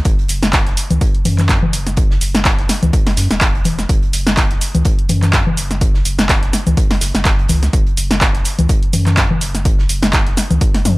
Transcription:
0.05 sub bass F#1, kick, closed hi-hat, shaker
0.19 closed hi-hat
0.28 sub bass F#1, closed hi-hat, open hi-hat, shaker
0.43 snare, closed hi-hat, shaker
0.53 kick, snare, clap, closed hi-hat, shaker
0.67 sub bass E1, snare, closed hi-hat
0.77 closed hi-hat, open hi-hat, shaker
0.91 sub bass C#2, closed hi-hat, low conga, shaker
1.01 kick, closed hi-hat, shaker
1.15 closed hi-hat
1.25 sub bass F#2, closed hi-hat, open hi-hat, low conga, shaker
1.38 snare, clap, closed hi-hat, low conga, shaker
1.49 kick, snare, clap, closed hi-hat, shaker
1.63 sub bass F#1, low conga
1.73 closed hi-hat, open hi-hat, shaker
1.87 snare, closed hi-hat, shaker
1.97 kick, closed hi-hat, shaker
2.11 snare
2.21 sub bass F#1, closed hi-hat, open hi-hat, shaker
2.35 snare, closed hi-hat, shaker
2.45 kick, snare, clap, closed hi-hat, shaker
2.59 sub bass E1, snare, closed hi-hat
2.69 snare, closed hi-hat, open hi-hat, shaker
2.83 sub bass C#2, closed hi-hat, low conga, shaker
2.93 kick, closed hi-hat, shaker
3.07 snare, open hi-hat
3.17 sub bass F#2, snare, closed hi-hat, open hi-hat, shaker
3.31 sub bass E1, snare, closed hi-hat, shaker
3.41 kick, snare, clap, closed hi-hat, shaker
3.55 closed hi-hat
3.64 closed hi-hat, open hi-hat, low conga, shaker
3.78 snare, closed hi-hat, shaker
3.89 sub bass F#1, kick, closed hi-hat, shaker
4.03 closed hi-hat
4.13 sub bass F#1, closed hi-hat, open hi-hat, shaker
4.27 snare, closed hi-hat, shaker
4.37 kick, snare, clap, closed hi-hat, shaker
4.51 sub bass E1, snare, closed hi-hat
4.61 closed hi-hat, open hi-hat, shaker
4.75 sub bass C#2, closed hi-hat, low conga, shaker
4.85 kick, closed hi-hat, shaker
4.99 closed hi-hat
5.09 sub bass F#2, closed hi-hat, open hi-hat, low conga, shaker
5.22 snare, clap, closed hi-hat, low conga, shaker
5.33 kick, snare, clap, closed hi-hat, shaker
5.47 sub bass F#1, low conga
5.57 closed hi-hat, open hi-hat, shaker
5.71 snare, closed hi-hat, shaker
5.81 kick, closed hi-hat, shaker
5.94 snare
6.05 sub bass F#1, closed hi-hat, open hi-hat, shaker
6.18 snare, closed hi-hat, shaker
6.29 kick, snare, clap, closed hi-hat, shaker
6.42 sub bass E1, snare, closed hi-hat
6.53 snare, closed hi-hat, open hi-hat, shaker
6.67 sub bass C#2, closed hi-hat, low conga, shaker
6.77 kick, closed hi-hat, shaker
6.91 snare, open hi-hat
7.01 sub bass F#1, snare, closed hi-hat, open hi-hat, shaker
7.14 sub bass F#1, snare, closed hi-hat, shaker
7.25 kick, snare, clap, closed hi-hat, shaker
7.39 closed hi-hat
7.49 sub bass C#2, closed hi-hat, open hi-hat, low conga, shaker
7.63 snare, closed hi-hat, shaker
7.73 sub bass F#1, kick, closed hi-hat, shaker
7.87 closed hi-hat
7.97 sub bass F#1, closed hi-hat, open hi-hat, shaker
8.11 snare, closed hi-hat, shaker
8.21 kick, snare, clap, closed hi-hat, shaker
8.34 sub bass E1, snare, closed hi-hat
8.45 closed hi-hat, open hi-hat, shaker
8.59 sub bass C#2, closed hi-hat, low conga, shaker
8.69 kick, closed hi-hat, shaker
8.83 closed hi-hat
8.93 sub bass F#2, closed hi-hat, open hi-hat, low conga, shaker
9.06 snare, clap, closed hi-hat, low conga, shaker
9.17 kick, snare, clap, closed hi-hat, shaker
9.31 sub bass F#1, low conga
9.41 closed hi-hat, open hi-hat, shaker
9.55 snare, closed hi-hat, shaker
9.65 kick, closed hi-hat, shaker
9.79 snare
9.89 sub bass F#1, closed hi-hat, open hi-hat, shaker
10.02 snare, closed hi-hat, shaker
10.13 kick, snare, clap, closed hi-hat, shaker
10.27 sub bass E1, snare, closed hi-hat
10.37 snare, closed hi-hat, open hi-hat, shaker
10.51 sub bass C#2, closed hi-hat, low conga, shaker
10.61 kick, closed hi-hat, shaker
10.74 snare, open hi-hat
10.85 sub bass F#2, open hi-hat, high tom, shaker

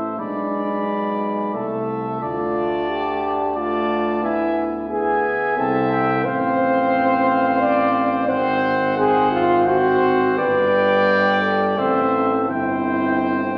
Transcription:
Already playing: bass trombone A1, trombone A3, french horn E4, trumpet C5 E5
0.18 bass trombone B1, trombone G#3, french horn D4, trumpet D5 B5
1.54 bass trombone C2, trombone A3, trumpet E5 A5
2.21 bass trombone D2, trombone A3, french horn F4, trumpet D5 A5
2.89 french horn G4
3.56 trombone A3, french horn F4, trumpet D5 A5
4.22 trombone B3, french horn E4, trumpet E5 G#5
4.90 trombone B3, french horn G#4, trumpet E5 G#5
5.57 bass trombone C2, trombone C4, french horn A4, trumpet E5 A5
5.91 trumpet G5
6.24 bass trombone A1, trombone C4, trumpet C5 F5, french horn C5
7.60 french horn D5
8.28 bass trombone G#1, trombone C4, trumpet C5 F#5, french horn C5
8.97 trombone C4, french horn G#4, trumpet C5 F#5
9.31 french horn F4
9.66 trombone C4, french horn F#4, trumpet C5 F#5
10.37 bass trombone G1, trombone G3, french horn B4, trumpet D5 G5
11.42 french horn A4
11.77 bass trombone A1, trombone C4, french horn A4, trumpet C5 E5
12.49 bass trombone G1, trombone C4, french horn E4, trumpet C5 G5

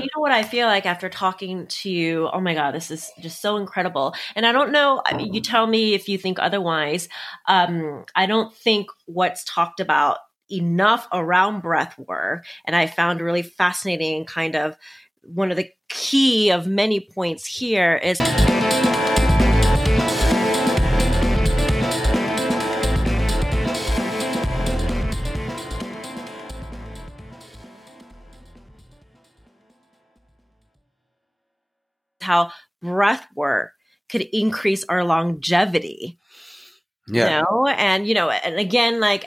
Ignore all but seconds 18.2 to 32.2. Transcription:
Already playing: string section E4 A4 C5 A5
18.25 ride, tambourine
18.38 detuned saw bass A1, horn section A3 C4 E4, tambourine
18.48 overdriven electric guitar G3, snare, ride, tambourine
18.61 overdriven electric guitar A3, ride
18.71 overdriven electric guitar C4, ride, tambourine
18.83 snare, tambourine
18.93 ride, tambourine
19.07 ride
19.16 detuned saw bass A1, overdriven electric guitar C4, ride, tambourine
19.29 kick, tambourine
19.39 overdriven electric guitar G3, snare, ride, tambourine
19.53 overdriven electric guitar A3, ride
19.62 detuned saw bass E1, horn section A3 C4 E4, ride, tambourine
19.75 overdriven electric guitar D4, kick, tambourine
19.85 detuned saw bass A1, overdriven electric guitar A3, kick, ride, tambourine
19.98 overdriven electric guitar E4, snare
20.08 open hi-hat, tambourine
20.21 detuned saw bass A1, horn section A3 C4 E4, tambourine
20.31 overdriven electric guitar G3, snare, ride, tambourine
20.44 overdriven electric guitar A3
20.54 overdriven electric guitar C4, ride, tambourine
20.67 snare, tambourine
20.77 detuned saw bass E1, kick, ride, tambourine
20.89 horn section A3 C4 E4
21.00 overdriven electric guitar C4, snare, ride, tambourine
21.13 tambourine
21.23 overdriven electric guitar G3, snare, ride, tambourine
21.36 overdriven electric guitar A3, kick
21.45 kick, ride, tambourine
21.58 overdriven electric guitar D4, tambourine
21.68 overdriven electric guitar A3, kick, ride, tambourine
21.81 overdriven electric guitar E4, snare
21.91 ride, tambourine
22.04 detuned saw bass A1, horn section A3 C4 E4, tambourine
22.14 overdriven electric guitar G3, snare, ride, tambourine
22.28 overdriven electric guitar A3, ride
22.37 overdriven electric guitar C4, ride, tambourine
22.50 snare, tambourine
22.60 ride, tambourine
22.73 ride
22.83 detuned saw bass A1, overdriven electric guitar C4, ride, tambourine
22.96 kick, tambourine
23.06 overdriven electric guitar G3, snare, ride, tambourine
23.19 overdriven electric guitar A3, ride
23.28 detuned saw bass E1, horn section A3 C4 E4, ride, tambourine
23.42 overdriven electric guitar D4, kick, tambourine
23.52 detuned saw bass A1, overdriven electric guitar A3, string section C6, kick, ride, tambourine
23.65 overdriven electric guitar E4, snare
23.74 open hi-hat, tambourine
23.87 detuned saw bass A1, horn section A3 C4 E4, tambourine
23.97 overdriven electric guitar G3, snare, ride, tambourine
24.11 overdriven electric guitar A3
24.20 overdriven electric guitar C4, ride, tambourine
24.33 snare, tambourine
24.43 detuned saw bass E1, kick, ride, tambourine
24.56 horn section A3 C4 E4
24.66 overdriven electric guitar C4, snare, ride, tambourine
24.79 tambourine
24.89 overdriven electric guitar G3, snare, ride, tambourine
25.02 overdriven electric guitar A3, kick
25.12 kick, ride, tambourine
25.25 overdriven electric guitar D4, tambourine
25.35 overdriven electric guitar A3, kick, ride, tambourine
25.48 overdriven electric guitar E4, snare
25.57 ride, tambourine
25.70 detuned saw bass A1, horn section A3 C4 E4, tambourine
25.80 overdriven electric guitar G3, snare, ride, tambourine
25.93 overdriven electric guitar A3, ride
26.04 overdriven electric guitar C4, ride, tambourine
26.16 snare, tambourine
26.27 ride, tambourine
26.39 ride
26.49 detuned saw bass A1, overdriven electric guitar C4, ride, tambourine
26.62 kick, tambourine
26.72 overdriven electric guitar G3, snare, ride, tambourine
26.85 overdriven electric guitar A3, ride
26.95 detuned saw bass E1, horn section A3 C4 E4, ride, tambourine
27.08 overdriven electric guitar D4, kick, tambourine
27.18 detuned saw bass A1, overdriven electric guitar A3, kick, ride, tambourine
27.31 overdriven electric guitar E4, snare
27.40 open hi-hat, tambourine
27.54 detuned saw bass A1, horn section A3 C4 E4, tambourine
27.64 overdriven electric guitar G3, snare, ride, tambourine
27.77 overdriven electric guitar A3
27.87 overdriven electric guitar C4, ride, tambourine
28.00 snare, ride, tambourine
28.10 detuned saw bass E1, snare, ride, tambourine
28.22 horn section A3 C4 E4
28.33 overdriven electric guitar C4, snare, ride, tambourine
28.45 tambourine
28.55 overdriven electric guitar G3, snare, ride
28.68 overdriven electric guitar A3, kick
28.78 kick, ride, tambourine
28.91 overdriven electric guitar D4, tambourine
29.01 overdriven electric guitar A3, kick, ride, tambourine
29.14 overdriven electric guitar E4, snare
29.24 ride, tambourine
29.37 detuned saw bass A1, horn section A3 C4 E4, tambourine
29.47 overdriven electric guitar G3, snare, ride, tambourine
29.61 overdriven electric guitar A3, ride
29.70 overdriven electric guitar C4, snare, ride, tambourine
29.83 tambourine
29.92 snare, ride, tambourine
30.16 detuned saw bass A1, overdriven electric guitar C4, snare, ride, tambourine
30.29 kick, tambourine
30.39 detuned saw bass A1, overdriven electric guitar G3, snare, ride, tambourine
30.52 overdriven electric guitar A3, ride
30.61 horn section A3 C4 E4, ride, tambourine
30.74 detuned saw bass E1, overdriven electric guitar D4, kick, tambourine

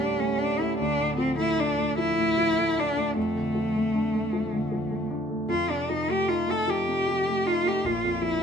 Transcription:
Already playing: grand piano D2 A2 G3 A3 C#4
0.00 cello D4
0.18 grand piano A3, cello C#4
0.38 grand piano C#4, cello D4
0.59 grand piano A3, cello E4
0.78 grand piano D2, cello D4
1.00 grand piano A2
1.17 grand piano F3, cello C4
1.38 grand piano A3, cello E4
1.58 grand piano D4, cello D4
1.78 grand piano A3
1.98 grand piano F3, cello E4
2.18 grand piano A2
2.38 grand piano F3
2.58 grand piano A3
2.77 grand piano D4, cello D4
2.96 grand piano A3
3.15 grand piano F2, cello A3
3.35 grand piano D3
3.55 grand piano F3
3.76 grand piano A3
3.95 grand piano D4
4.14 grand piano A3
4.33 grand piano F3
4.52 grand piano D3
4.72 grand piano F3
4.91 grand piano A3
5.10 grand piano D4
5.29 grand piano A3
5.49 grand piano F2, cello F4
5.70 grand piano C3, cello D4
5.89 grand piano F3, cello D#4
6.08 grand piano A3, cello G4
6.28 grand piano D#4, cello F4
6.47 grand piano A3, cello A4
6.68 grand piano F3, cello G4
6.88 grand piano C3
7.07 grand piano F3
7.27 grand piano A3
7.46 grand piano D#4, cello F4
7.64 grand piano A3, cello G4
7.84 grand piano A#1, cello F4
8.04 grand piano F2
8.22 grand piano F3, cello E4

